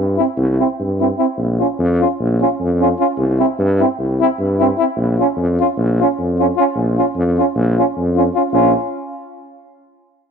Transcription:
Already playing: G2
0.17 C4 E4
0.37 C2
0.59 C4 E4
0.79 G2
1.00 C4 E4
1.18 C4 E4
1.37 A#1
1.59 C#4 F4
1.79 F2
2.00 C#4 F4
2.19 A#1
2.41 C#4 F4
2.60 F2
2.81 C#4 F4
2.99 C#4 F4
3.17 C2
3.39 C4 E4
3.59 G2
3.80 C4 E4
3.99 C2
4.21 C4 E4
4.39 G2
4.59 C4 E4
4.78 C4 E4
4.96 A#1
5.18 C#4 F4
5.37 F2
5.60 C#4 F4
5.77 A#1
6.00 C#4 F4
6.19 F2
6.39 C#4 F4
6.57 C#4 F4
6.75 A#1
6.98 C#4 F4
7.16 F2
7.38 C#4 F4
7.56 A#1
7.78 C#4 F4
7.97 F2
8.16 C#4 F4
8.35 C#4 F4
8.52 A#1 C#4 F4

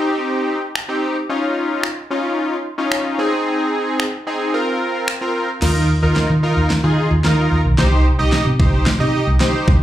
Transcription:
Already playing: C4 D#4 G4
0.75 finger snap
0.89 C4 D#4 G4
1.29 C#4 D#4 F4
1.83 finger snap
2.11 C#4 D#4 F4
2.78 C#4 D#4 F4
2.92 finger snap
3.19 C4 D#4 G#4
4.00 finger snap
4.27 C4 D#4 G#4
4.54 C4 F4 A#4
5.08 finger snap
5.21 C4 F4 A#4
5.62 D#2 D#4 F4 A#4, snare, crash
6.02 D#2 D#4 F4 A#4
6.16 muted fingered electric bass stroke, snare
6.30 D#3
6.43 D#4 F4 A#4
6.57 D#2
6.70 snare
6.84 D#3 D#4 F4 G#4
7.11 D#2
7.24 D#3 D#4 F4 A#4, snare
7.51 D#2
7.65 B1
7.78 C2 D#4 G4 C5, snare
8.19 C2 D#4 G4 D#5
8.32 muted fingered electric bass stroke, snare
8.46 C3
8.59 D#4 G4 C5, kick
8.73 C2
8.86 muted fingered electric bass stroke, snare
9.00 C3 D#4 G4 D#5
9.27 C2
9.40 D#4 G4 C5, snare
9.68 C2, kick

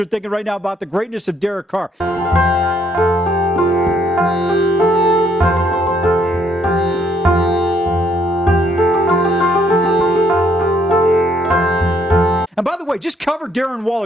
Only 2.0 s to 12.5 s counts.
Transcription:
Already playing: F2 C3 F3 F4 G4 A4 C5
2.00 tabla na
2.07 E6 F6
2.14 A5 C6, tabla ke
2.21 G5
2.25 F5
2.30 F3 E5, tabla tin, tabla ge
2.35 C5
2.63 tabla na
2.95 F2 A4, tabla na
3.26 G4
3.56 C3 F4, tabla te
3.71 tabla te
3.87 tabla ke
4.02 tabla te
4.18 F3, tabla na
4.49 G4
4.79 F3 A4, tabla tin
4.88 A4
4.95 A4
5.02 A4
5.10 A4
5.18 A4
5.25 A4
5.40 F2 C5, tabla na, tabla ge
5.50 C5
5.56 C5
5.65 C5
5.71 C5, tabla te
5.80 C5
5.86 C5, tabla ge
6.03 C3 A4, tabla na, tabla ge
6.33 tabla ge
6.64 F3 G4, tabla na, tabla ge
6.94 tabla te
7.25 F3 F4, tabla na, tabla ge
7.86 F2, tabla tin, tabla ge
8.47 C3 G4, tabla tin, tabla ge
8.78 A4
8.94 G4
9.07 F3 F4, tabla na
9.25 G4
9.40 F4
9.55 G4
9.68 F3 A4, tabla te
9.84 G4, tabla te
9.99 F4, tabla ke
10.15 A4, tabla te
10.30 F2, tabla na
10.59 G4, tabla na
10.90 C3 A4, tabla tin
11.45 E5
11.50 F3 C5, tabla na, tabla ge
11.80 tabla ge
12.10 F3 A4, tabla na, tabla ge
12.40 tabla te

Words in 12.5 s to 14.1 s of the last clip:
And by the way, just cover Darren Waller.